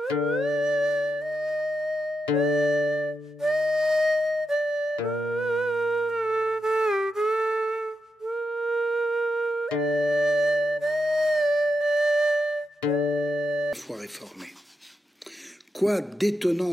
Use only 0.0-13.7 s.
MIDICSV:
0, 0, Header, 1, 3, 480
1, 0, Start_track
1, 0, Tempo, 1086957
1, 51, Time_signature, 4, 2, 24, 8
1, 2450, Tempo, 1045296
1, 6207, End_track
2, 0, Start_track
2, 0, Title_t, "Shakuhachi"
2, 0, Program_c, 0, 77
2, 0, Note_on_c, 0, 70, 71
2, 51, Note_off_c, 0, 70, 0
2, 51, Note_on_c, 0, 70, 99
2, 210, Note_off_c, 0, 70, 0
2, 210, Note_on_c, 0, 74, 99
2, 536, Note_on_c, 0, 75, 89
2, 543, Note_off_c, 0, 74, 0
2, 1020, Note_off_c, 0, 75, 0
2, 1026, Note_on_c, 0, 74, 107
2, 1366, Note_off_c, 0, 74, 0
2, 1505, Note_on_c, 0, 75, 115
2, 1960, Note_off_c, 0, 75, 0
2, 1981, Note_on_c, 0, 74, 82
2, 2199, Note_off_c, 0, 74, 0
2, 2219, Note_on_c, 0, 70, 90
2, 2702, Note_on_c, 0, 69, 95
2, 2709, Note_off_c, 0, 70, 0
2, 2937, Note_off_c, 0, 69, 0
2, 2940, Note_on_c, 0, 69, 112
2, 3082, Note_off_c, 0, 69, 0
2, 3082, Note_on_c, 0, 67, 112
2, 3160, Note_off_c, 0, 67, 0
2, 3185, Note_on_c, 0, 68, 108
2, 3235, Note_off_c, 0, 68, 0
2, 3235, Note_on_c, 0, 69, 108
2, 3526, Note_off_c, 0, 69, 0
2, 3672, Note_on_c, 0, 70, 92
2, 4350, Note_on_c, 0, 75, 70
2, 4357, Note_off_c, 0, 70, 0
2, 4383, Note_on_c, 0, 74, 104
2, 4390, Note_off_c, 0, 75, 0
2, 4851, Note_off_c, 0, 74, 0
2, 4862, Note_on_c, 0, 75, 113
2, 5124, Note_off_c, 0, 75, 0
2, 5124, Note_on_c, 0, 74, 113
2, 5326, Note_off_c, 0, 74, 0
2, 5326, Note_on_c, 0, 74, 107
2, 5685, Note_off_c, 0, 74, 0
2, 5810, Note_on_c, 0, 74, 88
2, 6207, Note_off_c, 0, 74, 0
2, 6207, End_track
3, 0, Start_track
3, 0, Title_t, "Koto"
3, 0, Program_c, 1, 107
3, 43, Note_on_c, 1, 50, 57
3, 1001, Note_off_c, 1, 50, 0
3, 1006, Note_on_c, 1, 50, 67
3, 2201, Note_on_c, 1, 46, 58
3, 2443, Note_off_c, 1, 50, 0
3, 3652, Note_off_c, 1, 46, 0
3, 4361, Note_on_c, 1, 50, 64
3, 5786, Note_off_c, 1, 50, 0
3, 5792, Note_on_c, 1, 50, 64
3, 6207, Note_off_c, 1, 50, 0
3, 6207, End_track
0, 0, End_of_file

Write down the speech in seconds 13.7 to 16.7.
foi réformée. Quoi d'étonnant